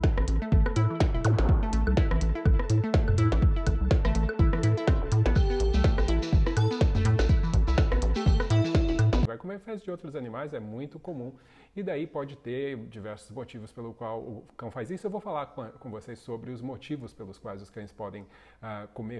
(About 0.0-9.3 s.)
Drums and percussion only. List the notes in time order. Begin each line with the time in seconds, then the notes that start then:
0.04 kick, snare, low bongo, high woodblock
0.18 cross-stick
0.28 closed hi-hat
0.52 kick
0.66 cross-stick, low bongo, high woodblock
0.76 closed hi-hat
1.00 kick, snare
1.24 closed hi-hat, low bongo, high woodblock
1.38 snare
1.49 kick
1.73 closed hi-hat
1.87 low bongo, high woodblock
1.97 kick, snare
2.11 cross-stick
2.21 closed hi-hat
2.46 kick, low bongo, high woodblock
2.59 cross-stick
2.70 closed hi-hat
2.94 kick, snare
3.08 mid tom, low bongo, high woodblock
3.18 closed hi-hat
3.32 snare
3.42 kick
3.67 kick, closed hi-hat, low bongo, high woodblock
3.91 kick, snare
4.05 cross-stick
4.15 closed hi-hat
4.29 low bongo, high woodblock
4.39 kick
4.53 cross-stick
4.63 closed hi-hat
4.87 kick, snare, low bongo, high woodblock
5.12 closed hi-hat
5.26 snare
5.35 kick, low bongo, high woodblock, shekere
5.50 shekere
5.60 closed hi-hat
5.74 shekere
5.84 kick, snare, shekere
5.98 cross-stick, low bongo, high woodblock, shekere
6.08 closed hi-hat
6.23 shekere
6.33 kick, shekere
6.46 cross-stick, shekere
6.57 closed hi-hat, low bongo, high woodblock
6.71 shekere
6.81 kick, snare, shekere
6.95 mid tom, shekere
7.05 closed hi-hat
7.19 snare, low bongo, high woodblock, shekere
7.29 kick
7.43 shekere
7.54 kick, closed hi-hat
7.68 shekere
7.78 kick, snare, low bongo, high woodblock, shekere
7.92 cross-stick, shekere
8.02 closed hi-hat
8.15 shekere
8.26 kick, shekere
8.40 cross-stick, low bongo, high woodblock, shekere
8.50 closed hi-hat
8.65 shekere
8.75 kick, snare, shekere
8.88 shekere
8.99 closed hi-hat, low bongo, high woodblock
9.13 snare, shekere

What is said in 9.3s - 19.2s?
vai comer fezes de outros animais, é muito comum. E daí pode ter diversos motivos pelo qual o cão faz isso. Eu vou falar com, vocês sobre os motivos pelos quais os cães podem uh, comer